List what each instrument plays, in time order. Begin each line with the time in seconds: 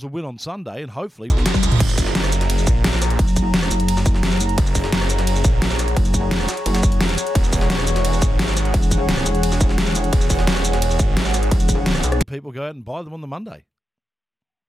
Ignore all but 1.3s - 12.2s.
Already playing: wobble bass B1, ambient pad F4 A#4 D#5 A#5, reverse cymbal
1.37 snare
1.46 snare, closed hi-hat
1.54 kick, high tom, shaker
1.63 detuned saw bass C#2, closed hi-hat, shaker
1.72 closed hi-hat, mid tom
1.80 detuned saw bass F#1, ambient pad G#4, kick, closed hi-hat, ride, crash
1.89 shaker
1.98 ambient pad C#5 F#5, kick, closed hi-hat, open hi-hat, shaker
2.06 snare
2.15 detuned saw bass F#1, snare, closed hi-hat, ride
2.24 cross-stick, closed hi-hat, shaker
2.32 closed hi-hat, shaker
2.41 snare, closed hi-hat
2.50 closed hi-hat, ride
2.58 shaker
2.67 detuned saw bass A#1, kick, closed hi-hat, shaker
2.84 snare, closed hi-hat, ride
2.93 snare, shaker
3.02 cross-stick, snare, closed hi-hat, shaker
3.10 closed hi-hat
3.19 wobble bass F#1, kick, closed hi-hat, ride
3.28 shaker
3.36 kick, closed hi-hat, shaker
3.54 snare, closed hi-hat, ride
3.62 cross-stick, shaker
3.71 wobble bass F#1, closed hi-hat, shaker
3.80 closed hi-hat
3.88 closed hi-hat, ride
3.97 snare, shaker
4.06 kick, closed hi-hat, shaker
4.14 snare
4.23 snare, closed hi-hat, ride
4.32 shaker
4.40 closed hi-hat, shaker
4.49 closed hi-hat
4.58 detuned saw bass F#1, kick, closed hi-hat, ride
4.66 shaker
4.75 kick, closed hi-hat, open hi-hat, shaker
4.84 snare
4.92 detuned saw bass F#1, snare, closed hi-hat, ride
5.01 cross-stick, closed hi-hat, shaker
5.10 closed hi-hat, shaker
5.18 snare, closed hi-hat
5.27 closed hi-hat, ride
5.36 shaker
5.44 detuned saw bass A#1, kick, closed hi-hat, shaker
5.62 snare, closed hi-hat, ride
5.71 snare, shaker
5.79 cross-stick, snare, closed hi-hat, shaker
5.88 closed hi-hat
5.97 wobble bass F#1, kick, closed hi-hat, ride
6.05 closed hi-hat, shaker
6.14 kick, closed hi-hat, shaker
6.31 snare, closed hi-hat, ride
6.40 cross-stick, shaker
6.49 snare, closed hi-hat, shaker
6.57 closed hi-hat
6.66 wobble bass F#1, closed hi-hat, ride
6.75 snare, closed hi-hat, shaker
6.83 kick, closed hi-hat, shaker
6.92 closed hi-hat
7.01 snare, closed hi-hat, ride
7.09 closed hi-hat, shaker
7.18 closed hi-hat, shaker
7.27 closed hi-hat
7.35 detuned saw bass E1, kick, closed hi-hat, ride
7.44 shaker
7.53 kick, closed hi-hat, open hi-hat, shaker
7.61 snare
7.70 detuned saw bass E1, snare, closed hi-hat, ride
7.79 cross-stick, closed hi-hat, shaker
7.87 closed hi-hat, shaker
7.96 snare, closed hi-hat
8.05 closed hi-hat, ride
8.13 shaker
8.22 detuned saw bass G#1, kick, closed hi-hat, shaker
8.39 snare, closed hi-hat, ride
8.48 snare, shaker
8.57 cross-stick, snare, closed hi-hat, shaker
8.65 closed hi-hat
8.74 wobble bass E1, kick, closed hi-hat, ride
8.83 shaker
8.91 kick, closed hi-hat, shaker
9.09 snare, closed hi-hat, ride
9.17 cross-stick, shaker
9.26 wobble bass E1, closed hi-hat, shaker
9.35 closed hi-hat
9.43 closed hi-hat, ride
9.52 snare, shaker
9.61 kick, closed hi-hat, shaker
9.69 snare
9.78 snare, closed hi-hat, ride
9.87 shaker
9.95 closed hi-hat, shaker
10.04 closed hi-hat
10.13 detuned saw bass E1, kick, closed hi-hat, ride
10.21 shaker
10.30 kick, closed hi-hat, open hi-hat, shaker
10.39 snare
10.47 detuned saw bass E1, snare, closed hi-hat, ride
10.56 cross-stick, closed hi-hat, shaker
10.65 closed hi-hat, shaker
10.73 snare, closed hi-hat
10.82 closed hi-hat, ride
10.91 shaker
10.99 detuned saw bass G#1, kick, closed hi-hat, shaker
11.17 snare, closed hi-hat, ride
11.25 snare, shaker
11.34 cross-stick, snare, closed hi-hat, shaker
11.43 closed hi-hat
11.51 wobble bass E1, kick, closed hi-hat, ride
11.60 closed hi-hat, shaker
11.69 kick, closed hi-hat, shaker
11.86 snare, closed hi-hat, ride
11.95 cross-stick, shaker
12.03 wobble bass B1, closed hi-hat, shaker
12.12 cross-stick, closed hi-hat